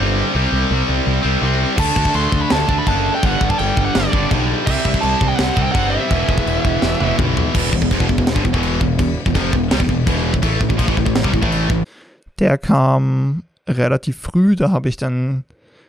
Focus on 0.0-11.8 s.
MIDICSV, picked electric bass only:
0, 0, Header, 1, 2, 480
1, 0, Start_track
1, 0, Key_signature, 1, "minor"
1, 0, Tempo, 360144
1, 465, Time_signature, 4, 2, 24, 8
1, 15792, End_track
2, 0, Start_track
2, 0, Title_t, "Picked electric bass"
2, 0, Program_c, 0, 34
2, 3, Note_on_c, 0, 31, 87
2, 290, Note_off_c, 0, 31, 0
2, 466, Note_on_c, 0, 36, 93
2, 612, Note_off_c, 0, 36, 0
2, 698, Note_on_c, 0, 36, 93
2, 846, Note_off_c, 0, 36, 0
2, 943, Note_on_c, 0, 36, 95
2, 1089, Note_off_c, 0, 36, 0
2, 1184, Note_on_c, 0, 36, 88
2, 1330, Note_off_c, 0, 36, 0
2, 1426, Note_on_c, 0, 36, 92
2, 1571, Note_off_c, 0, 36, 0
2, 1659, Note_on_c, 0, 36, 88
2, 1807, Note_off_c, 0, 36, 0
2, 1893, Note_on_c, 0, 36, 82
2, 2189, Note_off_c, 0, 36, 0
2, 2368, Note_on_c, 0, 38, 92
2, 2519, Note_off_c, 0, 38, 0
2, 2618, Note_on_c, 0, 38, 95
2, 2766, Note_off_c, 0, 38, 0
2, 2862, Note_on_c, 0, 38, 98
2, 3008, Note_off_c, 0, 38, 0
2, 3095, Note_on_c, 0, 38, 92
2, 3243, Note_off_c, 0, 38, 0
2, 3357, Note_on_c, 0, 38, 96
2, 3499, Note_off_c, 0, 38, 0
2, 3580, Note_on_c, 0, 38, 88
2, 3727, Note_off_c, 0, 38, 0
2, 3825, Note_on_c, 0, 30, 88
2, 4116, Note_off_c, 0, 30, 0
2, 4309, Note_on_c, 0, 31, 95
2, 4453, Note_off_c, 0, 31, 0
2, 4550, Note_on_c, 0, 31, 94
2, 4693, Note_off_c, 0, 31, 0
2, 4798, Note_on_c, 0, 31, 97
2, 4938, Note_off_c, 0, 31, 0
2, 5034, Note_on_c, 0, 31, 85
2, 5176, Note_off_c, 0, 31, 0
2, 5270, Note_on_c, 0, 31, 94
2, 5413, Note_off_c, 0, 31, 0
2, 5509, Note_on_c, 0, 31, 92
2, 5652, Note_off_c, 0, 31, 0
2, 5747, Note_on_c, 0, 35, 79
2, 6037, Note_off_c, 0, 35, 0
2, 6225, Note_on_c, 0, 36, 100
2, 6369, Note_off_c, 0, 36, 0
2, 6470, Note_on_c, 0, 36, 101
2, 6613, Note_off_c, 0, 36, 0
2, 6709, Note_on_c, 0, 36, 95
2, 6852, Note_off_c, 0, 36, 0
2, 6947, Note_on_c, 0, 36, 90
2, 7090, Note_off_c, 0, 36, 0
2, 7187, Note_on_c, 0, 36, 97
2, 7331, Note_off_c, 0, 36, 0
2, 7423, Note_on_c, 0, 36, 88
2, 7568, Note_off_c, 0, 36, 0
2, 7660, Note_on_c, 0, 31, 87
2, 7952, Note_off_c, 0, 31, 0
2, 8143, Note_on_c, 0, 28, 93
2, 8288, Note_off_c, 0, 28, 0
2, 8377, Note_on_c, 0, 28, 98
2, 8524, Note_off_c, 0, 28, 0
2, 8611, Note_on_c, 0, 28, 91
2, 8760, Note_off_c, 0, 28, 0
2, 8864, Note_on_c, 0, 28, 85
2, 9009, Note_off_c, 0, 28, 0
2, 9101, Note_on_c, 0, 28, 92
2, 9247, Note_off_c, 0, 28, 0
2, 9335, Note_on_c, 0, 28, 89
2, 9483, Note_off_c, 0, 28, 0
2, 9587, Note_on_c, 0, 35, 84
2, 9877, Note_off_c, 0, 35, 0
2, 10063, Note_on_c, 0, 28, 89
2, 10285, Note_off_c, 0, 28, 0
2, 10298, Note_on_c, 0, 28, 85
2, 10410, Note_off_c, 0, 28, 0
2, 10422, Note_on_c, 0, 28, 82
2, 10533, Note_off_c, 0, 28, 0
2, 10552, Note_on_c, 0, 29, 99
2, 10658, Note_off_c, 0, 29, 0
2, 10665, Note_on_c, 0, 28, 91
2, 10774, Note_off_c, 0, 28, 0
2, 10790, Note_on_c, 0, 28, 81
2, 10897, Note_off_c, 0, 28, 0
2, 10904, Note_on_c, 0, 28, 81
2, 11125, Note_off_c, 0, 28, 0
2, 11148, Note_on_c, 0, 31, 96
2, 11252, Note_off_c, 0, 31, 0
2, 11260, Note_on_c, 0, 28, 74
2, 11372, Note_off_c, 0, 28, 0
2, 11391, Note_on_c, 0, 28, 90
2, 11721, Note_off_c, 0, 28, 0
2, 11749, Note_on_c, 0, 28, 79
2, 11968, Note_off_c, 0, 28, 0
2, 11987, Note_on_c, 0, 28, 81
2, 12208, Note_off_c, 0, 28, 0
2, 12346, Note_on_c, 0, 28, 82
2, 12456, Note_off_c, 0, 28, 0
2, 12470, Note_on_c, 0, 29, 97
2, 12690, Note_off_c, 0, 29, 0
2, 12710, Note_on_c, 0, 28, 79
2, 12929, Note_off_c, 0, 28, 0
2, 12956, Note_on_c, 0, 36, 95
2, 13059, Note_off_c, 0, 36, 0
2, 13067, Note_on_c, 0, 28, 88
2, 13176, Note_off_c, 0, 28, 0
2, 13185, Note_on_c, 0, 28, 76
2, 13407, Note_off_c, 0, 28, 0
2, 13426, Note_on_c, 0, 28, 89
2, 13760, Note_off_c, 0, 28, 0
2, 13783, Note_on_c, 0, 28, 89
2, 13895, Note_off_c, 0, 28, 0
2, 13905, Note_on_c, 0, 33, 88
2, 14128, Note_off_c, 0, 33, 0
2, 14136, Note_on_c, 0, 33, 85
2, 14251, Note_off_c, 0, 33, 0
2, 14268, Note_on_c, 0, 33, 90
2, 14378, Note_off_c, 0, 33, 0
2, 14389, Note_on_c, 0, 34, 101
2, 14499, Note_off_c, 0, 34, 0
2, 14506, Note_on_c, 0, 33, 93
2, 14617, Note_off_c, 0, 33, 0
2, 14628, Note_on_c, 0, 33, 82
2, 14738, Note_off_c, 0, 33, 0
2, 14750, Note_on_c, 0, 33, 80
2, 14971, Note_off_c, 0, 33, 0
2, 14988, Note_on_c, 0, 36, 102
2, 15098, Note_off_c, 0, 36, 0
2, 15116, Note_on_c, 0, 33, 84
2, 15223, Note_off_c, 0, 33, 0
2, 15230, Note_on_c, 0, 33, 103
2, 15563, Note_off_c, 0, 33, 0
2, 15588, Note_on_c, 0, 33, 81
2, 15792, Note_off_c, 0, 33, 0
2, 15792, End_track
0, 0, End_of_file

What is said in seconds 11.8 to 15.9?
Der kam relativ früh, da habe ich dann